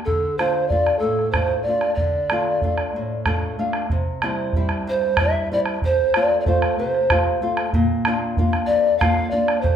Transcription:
0.05 0.68 D3 medium
0.05 0.36 A4 medium
0.05 bombo low medium
0.38 0.70 A3 soft
0.38 0.71 D4 soft
0.38 0.71 F4 medium
0.38 0.67 C5 medium
0.38 bombo rim medium
0.68 1.22 A3 soft
0.68 1.01 D5 medium
0.68 bombo low medium
0.72 1.23 D4 soft
0.72 1.23 F4 medium
0.87 bombo rim medium
0.99 1.65 A2 medium
0.99 1.33 A4 medium
1.19 bombo rim soft
1.31 1.66 A3 soft
1.31 1.67 D4 soft
1.31 1.67 F4 medium
1.31 1.62 C5 medium
1.31 bombo rim medium
1.31 bombo low medium
1.63 1.94 D5 medium
1.67 1.93 A3 soft
1.67 1.93 D4 soft
1.67 1.93 F4 soft
1.81 bombo rim medium
1.95 3.21 D5 medium
1.95 bombo rim soft
1.95 bombo low medium
2.00 2.61 D3 medium
2.30 2.62 A3 soft
2.30 2.62 D4 soft
2.30 2.62 F4 medium
2.30 bombo rim medium
2.62 3.14 A3 soft
2.62 3.14 D4 soft
2.62 3.14 F4 medium
2.62 bombo low medium
2.78 bombo rim medium
2.96 3.57 A2 medium
3.26 3.58 A3 soft
3.26 3.58 D4 soft
3.26 3.59 F4 soft
3.26 3.56 A4 medium
3.26 bombo rim medium
3.26 bombo low medium
3.42 bombo rim soft
3.59 3.84 A3 soft
3.59 3.85 D4 soft
3.59 3.85 F4 soft
3.59 3.89 F5 medium
3.73 bombo rim medium
3.90 4.53 C3 medium
3.90 bombo low medium
4.22 4.55 G3 medium
4.22 4.56 C4 soft
4.22 4.56 E4 medium
4.22 bombo rim medium
4.37 bombo rim soft
4.53 5.07 G3 medium
4.53 5.07 E4 medium
4.53 bombo low medium
4.57 5.07 C4 soft
4.69 bombo rim medium
4.87 5.49 G2 medium
4.87 5.18 C5 medium
5.01 bombo rim soft
5.17 5.50 G3 soft
5.17 5.50 C4 soft
5.17 5.49 E5 loud
5.17 bombo rim medium
5.17 bombo low medium
5.21 5.51 E4 medium
5.52 5.77 G3 soft
5.52 5.77 C4 soft
5.52 5.77 E4 medium
5.52 5.60 D5 medium
5.66 bombo rim soft
5.82 6.45 F2 medium
5.82 6.17 C5 medium
5.82 bombo low medium
6.14 6.45 A3 medium
6.14 6.46 C4 soft
6.14 6.47 F4 medium
6.14 6.40 D5 medium
6.14 bombo rim medium
6.30 bombo rim soft
6.40 6.48 D5 medium
6.46 6.97 A3 medium
6.46 6.98 C4 soft
6.46 6.98 F4 medium
6.46 6.77 C5 medium
6.46 bombo low medium
6.62 bombo rim medium
6.78 7.41 C3 medium
6.78 7.46 C5 medium
6.94 bombo rim soft
7.10 7.41 A3 soft
7.10 7.41 C4 soft
7.10 7.42 F4 medium
7.10 bombo rim medium
7.10 bombo low medium
7.42 7.67 A3 medium
7.42 7.68 C4 soft
7.42 7.68 F4 medium
7.57 bombo rim medium
7.73 8.35 A#2 medium
7.73 bombo low medium
8.05 8.37 A#3 soft
8.05 8.37 D4 soft
8.05 8.38 F4 medium
8.05 bombo rim medium
8.22 bombo rim soft
8.37 8.89 A#3 medium
8.37 8.89 D4 soft
8.37 8.89 F4 medium
8.37 bombo low medium
8.53 bombo rim medium
8.66 9.31 F2 medium
8.66 8.97 D5 medium
8.98 9.31 A#3 medium
8.98 9.31 D4 soft
8.98 9.33 F4 medium
8.98 9.32 F5 loud
8.98 bombo rim medium
8.98 bombo low medium
9.31 9.58 A#3 medium
9.31 9.58 D4 soft
9.31 9.59 F4 medium
9.31 9.63 D5 medium
9.48 bombo rim medium
9.61 9.76 F2 medium
9.61 9.76 C5 medium
9.61 bombo low medium

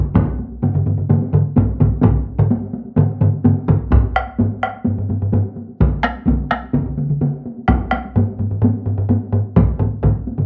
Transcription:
0.04 taiko high soft
0.14 taiko loud
0.14 taiko low-mid medium
0.14 taiko mid loud
0.14 taiko high medium
0.39 taiko high soft
0.52 taiko high soft
0.62 taiko low-mid medium
0.62 taiko mid medium
0.62 taiko high medium
0.74 taiko low-mid medium
0.74 taiko mid medium
0.74 taiko high soft
0.86 taiko low-mid medium
0.86 taiko mid medium
0.86 taiko high medium
0.97 taiko low-mid medium
0.97 taiko mid medium
0.97 taiko high soft
1.10 taiko low-mid loud
1.10 taiko mid medium
1.10 taiko high medium
1.21 taiko high medium
1.33 taiko low-mid loud
1.33 taiko mid loud
1.45 taiko high soft
1.56 taiko medium
1.56 taiko low-mid medium
1.56 taiko mid medium
1.56 taiko high medium
1.68 taiko high soft
1.80 taiko medium
1.80 taiko low-mid medium
1.80 taiko mid loud
1.80 taiko high medium
1.91 taiko high soft
2.02 taiko medium
2.02 taiko low-mid loud
2.02 taiko mid loud
2.02 taiko high medium
2.15 taiko high soft
2.38 taiko low-mid loud
2.38 taiko mid loud
2.38 taiko high soft
2.50 taiko high medium
2.62 taiko high soft
2.74 taiko high medium
2.85 taiko high soft
2.96 taiko low-mid loud
2.96 taiko mid loud
2.96 taiko high medium
3.21 taiko low-mid loud
3.21 taiko mid loud
3.21 taiko high medium
3.33 taiko high soft
3.45 taiko low-mid loud
3.45 taiko mid medium
3.45 taiko high medium
3.56 taiko high soft
3.68 taiko medium
3.68 taiko low-mid medium
3.68 taiko mid loud
3.68 taiko high medium
3.80 taiko high soft
3.91 taiko medium
3.91 taiko low-mid medium
3.91 taiko high medium
4.04 taiko high soft
4.16 taiko rim medium
4.28 taiko high soft
4.39 taiko low-mid medium
4.39 taiko high medium
4.51 taiko high soft
4.63 taiko rim medium
4.74 taiko high soft
4.85 taiko low-mid medium
4.85 taiko high medium
4.97 taiko low-mid medium
4.97 taiko high soft
5.09 taiko low-mid medium
5.09 taiko high medium
5.22 taiko low-mid medium
5.22 taiko high soft
5.33 taiko low-mid medium
5.33 taiko high medium
5.56 taiko high soft
5.69 taiko high soft
5.80 taiko medium
5.80 taiko mid medium
5.80 taiko high medium
5.93 taiko high soft
6.04 taiko rim medium
6.04 taiko high medium
6.15 taiko high soft
6.27 taiko medium
6.27 taiko mid loud
6.27 taiko high medium
6.40 taiko high soft
6.51 taiko rim medium
6.51 taiko high soft
6.63 taiko high soft
6.74 taiko medium
6.74 taiko mid medium
6.74 taiko high medium
6.86 taiko mid medium
6.86 taiko high soft
6.98 taiko mid medium
6.98 taiko high medium
7.10 taiko mid medium
7.10 taiko high soft
7.21 taiko mid medium
7.21 taiko high medium
7.46 taiko high soft
7.58 taiko high soft
7.68 taiko rim medium
7.68 taiko medium
7.68 taiko high medium
7.81 taiko high soft
7.91 taiko rim medium
7.91 taiko high soft
8.05 taiko high soft
8.16 taiko low-mid medium
8.16 taiko high medium
8.29 taiko high soft
8.39 taiko low-mid medium
8.39 taiko high soft
8.51 taiko low-mid medium
8.51 taiko high soft
8.62 taiko low-mid loud
8.62 taiko high medium
8.75 taiko high soft
8.86 taiko low-mid medium
8.86 taiko high soft
8.98 taiko low-mid medium
8.98 taiko high soft
9.09 taiko low-mid medium
9.09 taiko high medium
9.32 taiko low-mid medium
9.32 taiko high soft
9.45 taiko high soft
9.56 taiko medium
9.56 taiko low-mid medium
9.56 taiko mid loud
9.56 taiko high medium
9.69 taiko high soft
9.79 taiko low-mid medium
9.79 taiko mid medium
9.79 taiko high soft
9.93 taiko high soft
10.03 taiko medium
10.03 taiko low-mid medium
10.03 taiko mid medium
10.03 taiko high medium
10.16 taiko high soft
10.27 taiko high soft
10.38 taiko low-mid medium
10.38 taiko mid medium
10.38 taiko high soft

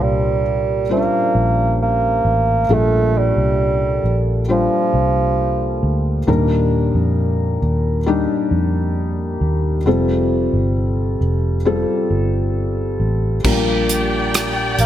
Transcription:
0.00 1.09 C2 medium
0.00 0.42 A#2 soft
0.00 0.81 G3 medium
0.00 0.91 G3 medium
0.00 0.82 D4 soft
0.00 0.82 F4 soft
0.00 0.82 A#4 medium
0.89 2.60 G3 medium
0.89 1.77 A#3 medium
0.89 0.97 C#4 soft
0.89 2.61 F4 soft
0.89 2.61 C5 medium
0.97 2.64 D4 medium
1.35 2.21 A#1 medium
1.82 2.74 A#3 medium
2.25 2.67 A1 medium
2.69 3.33 A#1 medium
2.69 4.00 A#2 soft
2.69 4.40 G3 medium
2.69 3.19 A3 medium
2.69 4.40 D4 soft
2.69 4.40 F4 soft
2.69 4.40 A4 medium
3.18 4.24 G3 medium
3.37 4.00 C2 medium
4.04 4.67 A#1 medium
4.48 5.81 F3 medium
4.48 6.19 G3 medium
4.48 6.19 D4 medium
4.48 6.19 F4 medium
4.48 6.20 C5 medium
4.94 5.79 C2 medium
5.83 6.25 D2 medium
6.27 6.91 D#2 medium
6.27 7.58 A#2 medium
6.27 7.98 G3 medium
6.27 7.98 D4 medium
6.27 7.98 D#4 medium
6.27 7.98 A#4 medium
6.95 7.58 F2 medium
7.62 8.25 D#2 medium
8.06 9.77 G3 medium
8.06 9.77 D4 medium
8.06 9.78 D#4 medium
8.06 9.78 G4 medium
8.51 9.37 F2 medium
9.41 9.83 D#2 medium
9.86 10.49 F1 medium
9.86 11.17 C3 medium
9.86 11.56 G3 medium
9.86 11.57 C4 medium
9.86 11.57 F4 medium
9.86 11.57 A4 medium
10.53 11.17 G1 medium
11.21 11.84 F1 medium
11.65 13.36 G3 medium
11.65 13.36 C4 medium
11.65 13.36 F4 medium
11.65 13.36 A4 medium
12.10 12.96 G1 medium
13.00 13.41 A1 medium
13.44 14.75 A#1 medium
13.44 14.75 A#2 medium
13.44 14.86 G3 medium
13.44 14.86 D4 medium
13.44 14.86 F4 medium
13.44 14.86 G4 medium
13.44 14.86 A#4 medium
13.44 14.86 D5 medium
13.44 14.86 G5 medium
13.44 kick medium
13.44 crash medium
13.89 closed hi-hat medium
14.34 cross-stick medium
14.34 closed hi-hat medium
14.79 14.86 A#1 medium
14.79 14.86 A#3 medium
14.79 closed hi-hat medium

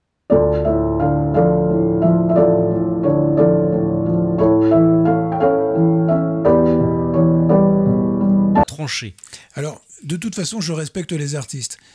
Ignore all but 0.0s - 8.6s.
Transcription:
0.30 2.33 D2 soft
0.30 1.32 F4 soft
0.30 1.32 A4 soft
0.30 0.63 D5 soft
0.65 1.68 A2 soft
0.65 1.01 E5 soft
1.00 2.33 D3 soft
1.00 1.33 F5 soft
1.34 2.02 F3 soft
1.34 2.34 A4 soft
1.34 2.34 D5 soft
1.34 2.05 F5 medium
1.70 2.69 A2 soft
2.02 3.34 F3 soft
2.02 2.28 E5 soft
2.29 2.37 E5 soft
2.36 4.34 A1 soft
2.36 3.34 F4 soft
2.36 3.34 A4 soft
2.36 3.06 D5 soft
2.71 3.71 A2 soft
3.03 4.34 D3 soft
3.03 3.35 C#5 soft
3.37 4.04 F3 soft
3.37 4.35 F4 soft
3.37 4.35 A4 soft
3.37 4.09 D5 medium
3.72 4.37 A2 soft
4.06 4.38 F3 soft
4.38 6.41 A2 soft
4.38 5.37 E4 soft
4.38 5.37 A4 soft
4.38 4.73 C#5 medium
4.71 5.73 E3 soft
4.71 5.03 E5 medium
5.05 6.41 A3 soft
5.05 5.34 F5 medium
5.32 5.39 G5 soft
5.40 6.09 C#4 soft
5.40 6.41 A4 soft
5.40 6.41 C#5 soft
5.40 6.11 F5 medium
5.75 6.42 E3 soft
6.08 6.44 C#4 soft
6.08 6.41 E5 soft
6.45 8.52 E2 soft
6.45 7.46 G4 soft
6.45 7.46 B4 soft
6.45 7.16 D5 medium
6.80 7.84 B2 soft
7.14 8.52 E3 soft
7.14 7.50 C#5 soft
7.49 8.19 G3 soft
7.49 8.52 G4 soft
7.49 8.52 B4 soft
7.49 8.25 D5 soft
7.85 8.54 B2 soft
8.21 8.55 G3 soft
8.55 8.63 D2 soft
8.55 8.63 D5 soft
8.55 8.63 F5 soft
8.55 8.63 A5 medium

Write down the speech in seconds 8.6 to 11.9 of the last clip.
trancher. Alors, de toute façon, je respecte les artistes.